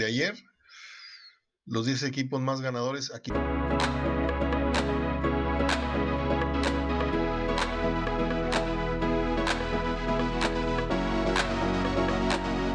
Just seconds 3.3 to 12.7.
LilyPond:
<<
  \new Staff \with { instrumentName = "Analog synth pad" } { \time 4/4 \key cis \dorian \tempo 4 = 127 << { <gis' cis'' e'' b''>1~ | <gis' cis'' e'' b''>1~ | <gis' cis'' e'' b''>1~ | <gis' cis'' e'' b''>1 |
<fis' e'' ais''>1 | } \\ { r1 | r1 | b'1~ | b'1 |
cis''1 | } >> }
  \new Staff \with { instrumentName = "Supersaw synth" } { \time 4/4 \key cis \dorian <b cis' e' gis' cis''>8. <b cis' e' gis' e''>8 <b cis' e' gis' dis''>8 <b cis' e' gis' dis''>16 <b cis' e' gis' cis''>16 <b cis' e' gis' cis''>16 <b cis' e' gis' dis''>16 <b cis' e' gis' b'>16 r16 <b cis' e' gis' dis''>16 <b cis' e' gis' dis''>16 r16 | <b cis' e' gis' cis''>8. <b cis' e' gis' e''>8 <b cis' e' gis' dis''>8 <b cis' e' gis' dis''>16 <b cis' e' gis' cis''>16 <b cis' e' gis' cis''>16 r16 <b cis' e' gis' e''>16 <b cis' e' gis' b'>16 r16 <b cis' e' gis' dis''>8 | <b e' gis'>8. <b e' cis''>8 <b e' b'>8 <b e' b'>16 <b e' gis'>16 <b e' gis'>16 <b e' b'>16 <b e' fis'>16 r16 <b e' b'>16 <b e' b'>16 r16 | <b e' gis'>8. <b e' cis''>8 <b e' b'>8 <b e' b'>16 <b e' gis'>16 <b e' gis'>16 <b e' b'>16 <b e' fis'>16 r16 <b e' b'>16 <b e' b'>16 r16 |
<ais cis' e' fis' cis''>8. <ais cis' e' fis' e''>8 <ais cis' e' fis' dis''>8 <ais cis' e' fis' dis''>16 <ais cis' e' fis' cis''>16 <ais cis' e' fis' cis''>16 <ais cis' e' fis' dis''>16 <ais cis' e' fis' ais'>16 r16 <ais cis' e' fis' dis''>16 <ais cis' e' fis' dis''>16 r16 | }
  \new Staff \with { instrumentName = "Felt piano" } { \time 4/4 \key cis \dorian <e gis b cis'>8. <e gis b cis'>16 r8 <e gis b cis'>8 r16 <e gis b cis'>8. <e gis b cis'>4 | <e gis b cis'>8. <e gis b cis'>16 r8 <e gis b cis'>8 r16 <e gis b cis'>8. <e gis b cis'>4 | <e gis b e'>8. <e gis b e'>16 r8 <e gis b e'>8 r16 <e gis b e'>8. <e gis b e'>4 | <e gis b e'>8. <e gis b e'>16 r8 <e gis b e'>8 r16 <e gis b e'>8. <e gis b e'>4 |
<fis ais cis' e'>8. <fis ais cis' e'>16 r8 <fis ais cis' e'>8 r16 <fis ais cis' e'>8. <fis ais cis' e'>4 | }
  \new Staff \with { instrumentName = "Detuned saw bass" } { \clef bass \time 4/4 \key cis \dorian cis,1~ | cis,1 | e,,1~ | e,,1 |
fis,,1 | }
  \new DrumStaff \with { instrumentName = "Drums" } \drummode { \time 4/4 r4 hc4 ss8 ss8 hc4 | r4 hc16 ss8. r8 ss8 hc8. ss16 | r4 hc4 ss8 ss8 hc4 | r4 hc16 ss8. r8 ss8 hc8. ss16 |
r4 hc4 ss8 ss8 hc4 | }
>>